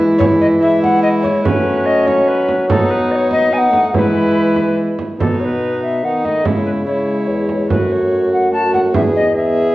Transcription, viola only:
0.00 0.58 E4 medium
0.62 1.48 E4 medium
1.46 2.69 C#4 medium
2.70 3.51 D#4 medium
3.52 3.96 D#4 medium
3.94 5.00 E4 medium
5.20 6.00 D#4 medium
6.05 6.48 D#4 medium
6.46 6.87 E4 medium
6.88 7.69 E4 medium
7.71 8.52 F#4 medium
8.54 8.96 F#4 medium
8.94 9.34 G#4 medium
9.35 9.74 G#4 medium

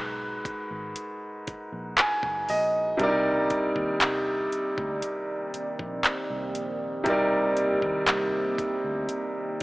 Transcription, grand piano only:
0.00 2.43 G#2 medium
0.00 2.44 G#3 medium
0.00 2.45 F#4 medium
0.00 2.45 A#4 medium
0.00 2.46 B4 medium
1.99 2.45 G#5 medium
2.50 2.96 D#5 medium
2.97 7.01 C3 medium
2.97 7.02 G3 medium
2.97 3.06 D4 medium
3.02 7.03 A#4 medium
3.02 7.04 D5 medium
3.07 7.05 D#4 medium
7.04 9.62 C3 medium
7.04 9.62 G3 medium
7.04 9.62 D#4 medium
7.08 9.62 A#4 medium
7.08 9.62 D5 medium

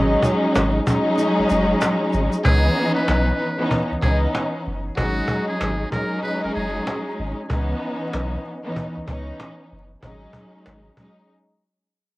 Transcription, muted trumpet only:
2.44 2.93 G#4 loud
2.95 3.66 B4 medium
4.02 4.20 G#4 medium
4.97 5.45 F#4 loud
5.48 5.89 G#4 medium
5.92 6.20 A#4 medium
6.23 6.41 B4 medium
6.43 6.54 A#4 medium
6.55 7.03 G#4 medium

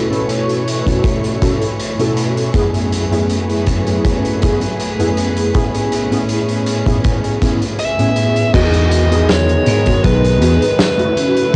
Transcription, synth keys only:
0.10 0.81 B2 medium
0.10 0.81 C#4 medium
0.10 0.81 E4 medium
0.10 0.82 F#4 medium
0.10 0.82 A4 medium
0.86 1.37 B2 medium
0.86 1.37 C#4 medium
0.86 1.37 E4 medium
0.86 1.38 F#4 medium
0.86 1.38 A4 medium
1.41 1.64 B2 medium
1.41 1.64 C#4 medium
1.41 1.64 E4 medium
1.41 1.64 F#4 medium
1.41 1.64 A4 medium
1.98 2.50 B2 medium
1.98 2.50 C#4 medium
1.98 2.50 E4 medium
1.98 2.50 F#4 medium
1.98 2.50 A4 medium
2.54 3.07 F#2 medium
2.54 3.07 A3 medium
2.54 3.07 B3 medium
2.54 3.07 C#4 medium
2.54 3.07 E4 medium
2.54 3.07 G#4 medium
3.11 3.81 F#2 medium
3.11 3.81 A3 medium
3.11 3.82 B3 medium
3.11 3.82 C#4 medium
3.11 3.82 E4 medium
3.11 3.82 G#4 medium
3.86 4.37 F#2 medium
3.86 4.37 A3 medium
3.86 4.37 B3 medium
3.86 4.38 C#4 medium
3.86 4.38 E4 medium
3.86 4.38 G#4 medium
4.41 4.63 F#2 medium
4.41 4.64 A3 medium
4.41 4.64 B3 medium
4.41 4.64 C#4 medium
4.41 4.64 E4 medium
4.41 4.64 G#4 medium
4.99 5.50 F#2 medium
4.99 5.50 A3 medium
4.99 5.50 B3 medium
4.99 5.50 C#4 medium
4.99 5.50 E4 medium
4.99 5.50 G#4 loud
5.53 6.06 A2 medium
5.53 6.07 B3 medium
5.53 6.07 C#4 medium
5.53 6.07 E4 medium
5.53 6.07 G#4 medium
6.11 6.81 A2 medium
6.11 6.82 B3 medium
6.11 6.82 C#4 medium
6.11 6.82 E4 medium
6.11 6.82 G#4 medium
6.86 7.37 A2 medium
6.86 7.37 B3 medium
6.86 7.37 C#4 medium
6.86 7.38 E4 medium
6.86 7.38 G#4 medium
7.41 7.64 A2 medium
7.41 7.64 B3 medium
7.41 7.64 C#4 medium
7.41 7.64 E4 medium
7.41 7.64 G#4 medium
7.98 8.50 A2 medium
7.98 8.50 B3 medium
7.98 8.50 C#4 medium
7.98 8.50 E4 medium
7.98 8.50 G#4 loud
8.53 9.06 B3 medium
8.53 9.06 D#4 medium
8.53 9.07 F#4 medium
8.53 9.07 G#4 loud
9.10 9.81 B3 medium
9.10 9.81 D#4 medium
9.10 9.82 F#4 medium
9.10 9.82 G#4 medium
9.85 10.37 B3 medium
9.85 10.37 D#4 medium
9.85 10.37 F#4 medium
9.85 10.38 G#4 medium
10.41 10.64 B3 medium
10.41 10.64 D#4 medium
10.41 10.64 F#4 medium
10.41 10.64 G#4 medium
10.97 11.49 A3 medium
10.97 11.49 C#4 medium
10.97 11.50 E4 medium
10.97 11.50 F#4 loud

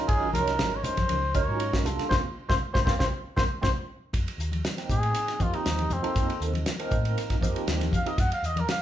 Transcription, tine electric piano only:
0.00 0.28 F#3 medium
0.00 0.28 C#4 medium
0.00 0.28 D#4 medium
0.00 0.28 F4 medium
0.00 0.28 A#4 medium
0.34 1.23 F#3 medium
0.34 1.23 C#4 medium
0.34 1.23 D#4 medium
0.34 1.23 F4 medium
0.34 1.24 A#4 medium
1.34 1.85 F#3 medium
1.34 1.85 C#4 medium
1.34 1.85 D#4 medium
1.34 1.84 F4 medium
1.34 1.86 A#4 medium
1.84 2.10 G3 medium
1.84 2.10 A#3 medium
1.84 2.11 D4 medium
1.84 2.10 F4 medium
1.84 2.11 A4 medium
2.11 2.19 A#3 medium
2.11 2.19 C4 medium
2.11 2.20 F4 medium
2.49 2.57 A#3 medium
2.49 2.57 C4 medium
2.49 2.57 F4 medium
2.74 2.82 A#3 medium
2.74 2.82 C4 medium
2.74 2.82 F4 medium
2.85 2.94 A#3 loud
2.85 2.94 C4 loud
2.85 2.94 F4 loud
2.99 3.07 A#3 medium
2.99 3.07 C4 medium
2.99 3.07 F4 medium
3.36 3.45 A#3 medium
3.36 3.45 C4 medium
3.36 3.45 F4 medium
3.62 3.70 A#3 medium
3.62 3.70 C4 medium
3.62 3.71 F4 medium
4.77 5.32 F3 medium
4.77 5.32 A#3 medium
4.77 5.32 C4 medium
4.77 5.33 D#4 medium
4.77 5.33 G5 medium
5.40 5.95 F3 medium
5.40 5.96 A#3 medium
5.40 5.96 C4 medium
5.40 5.96 D#4 medium
5.40 5.96 G4 medium
6.02 6.69 F3 medium
6.02 6.69 A#3 medium
6.02 6.69 C4 medium
6.02 6.70 D#4 medium
6.02 6.70 A4 medium
6.79 7.35 F3 medium
6.79 7.35 A#3 medium
6.79 7.35 C4 medium
6.79 7.35 D#4 medium
6.79 7.35 A#4 loud
7.42 7.98 F3 medium
7.42 7.98 A#3 medium
7.42 7.98 C4 medium
7.42 7.98 D#4 medium
7.42 7.98 G4 medium
8.05 8.18 F3 medium
8.05 8.18 A#3 medium
8.05 8.18 C4 medium
8.05 8.18 D#4 medium
8.05 8.18 G4 medium

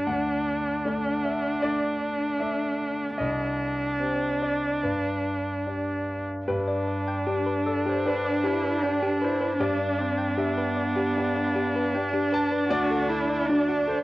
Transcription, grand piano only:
0.07 0.82 D2 medium
0.07 1.20 F#5 medium
0.85 1.59 A3 soft
0.85 1.59 D4 soft
0.85 1.59 D5 soft
1.24 1.60 E5 medium
1.62 2.36 A3 soft
1.62 2.36 D4 soft
1.62 2.35 D5 medium
2.40 3.15 A3 soft
2.40 3.15 D4 soft
2.40 3.15 D5 soft
2.40 3.14 E5 medium
3.18 3.98 C2 soft
3.18 4.36 D#5 medium
3.99 4.78 C4 soft
3.99 4.79 G4 soft
3.99 4.79 C5 soft
4.42 4.80 D5 medium
4.83 5.64 G2 soft
4.83 5.62 B4 medium
5.66 6.44 D4 soft
5.66 6.44 G4 soft
5.66 6.44 D5 soft
6.48 7.25 G2 soft
6.48 7.63 B4 medium
7.28 8.02 D4 soft
7.28 8.02 G4 soft
7.28 8.02 D5 soft
7.66 7.85 A4 medium
7.88 8.06 C5 medium
8.05 8.80 D4 soft
8.05 8.80 G4 soft
8.05 9.18 B4 medium
8.05 8.80 D5 soft
8.83 9.56 D4 soft
8.83 9.56 G4 soft
8.83 9.56 D5 soft
9.24 9.59 C5 medium
9.60 10.36 G2 medium
9.60 10.34 D5 medium
10.37 11.13 D4 soft
10.37 11.13 G4 soft
10.37 11.13 D5 soft
10.37 11.13 E5 medium
11.16 11.90 D4 soft
11.16 11.90 G4 soft
11.16 11.91 D5 soft
11.94 12.67 D4 soft
11.94 12.67 G4 soft
11.94 12.67 D5 medium
12.34 12.69 A5 medium
12.70 13.46 D2 medium
12.70 13.48 D5 loud
13.49 14.03 D4 soft
13.49 14.03 F#4 soft
13.49 14.03 D5 medium
13.89 14.03 C5 medium

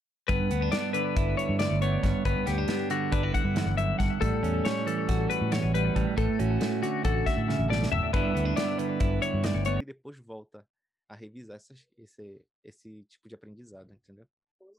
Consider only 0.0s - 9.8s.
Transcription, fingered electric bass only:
0.30 0.38 G1 medium
0.40 0.48 G2 medium
0.51 0.67 D2 medium
1.17 1.33 G1 medium
1.49 1.66 G2 medium
1.71 1.96 G1 medium
2.04 2.12 G1 medium
2.26 2.34 G1 medium
2.35 2.44 G2 medium
2.47 2.64 D2 medium
3.13 3.29 G1 medium
3.44 3.61 G2 medium
3.66 3.91 G1 loud
4.00 4.08 G1 medium
4.21 4.30 A1 medium
4.32 4.40 A2 medium
4.43 4.60 E2 medium
5.09 5.25 A1 medium
5.41 5.58 A2 medium
5.63 5.88 A1 medium
5.96 6.04 A1 medium
6.18 6.26 A1 medium
6.29 6.37 A2 medium
6.40 6.56 A1 medium
7.05 7.21 A1 medium
7.37 7.54 A2 medium
7.59 7.84 A1 medium
7.91 8.00 F#1 medium
8.14 8.22 G1 medium
8.24 8.32 G2 medium
8.35 8.52 D2 medium
9.01 9.17 G1 medium
9.34 9.50 G2 medium
9.54 9.80 G1 loud

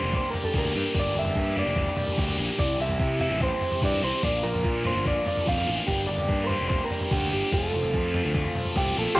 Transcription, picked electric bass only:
0.03 0.21 F1 medium
0.54 0.72 D2 medium
0.75 0.84 G2 medium
0.95 1.13 G1 medium
1.16 1.33 G1 medium
1.36 1.62 G2 medium
1.66 1.84 F1 medium
2.18 2.36 D2 medium
2.39 2.48 A#1 medium
2.59 2.77 C2 medium
2.79 2.97 C2 medium
3.00 3.27 C3 medium
3.31 3.49 A1 medium
3.82 4.00 G2 medium
4.02 4.12 C2 medium
4.23 4.41 A#1 medium
4.44 4.62 A#1 medium
4.64 4.91 A#2 medium
4.95 5.13 G1 medium
5.47 5.65 F2 medium
5.68 5.77 A1 medium
5.88 6.06 G1 medium
6.09 6.27 G1 medium
6.29 6.55 G2 medium
6.61 6.78 F1 medium
7.12 7.29 D2 medium
7.33 7.41 G1 medium
7.52 7.70 F1 medium
7.74 7.91 F1 medium
7.94 8.20 F2 medium
8.25 8.42 D2 medium
8.76 8.93 C2 medium
8.97 9.06 A#1 medium

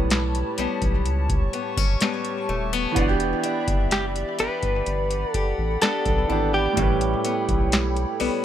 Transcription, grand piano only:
0.00 2.90 A2 medium
0.00 2.92 G3 medium
0.00 2.93 C#4 medium
0.00 2.95 B4 medium
2.92 6.23 E3 medium
2.92 6.25 B3 medium
2.98 6.26 D4 medium
2.98 3.05 F#4 medium
3.08 6.31 G4 medium
6.27 6.76 E3 soft
6.27 6.77 B3 soft
6.27 6.78 D4 soft
6.32 6.78 G4 medium
6.73 8.45 A2 medium
6.73 8.45 G3 medium
6.79 8.45 C#4 medium
6.79 8.45 B4 medium

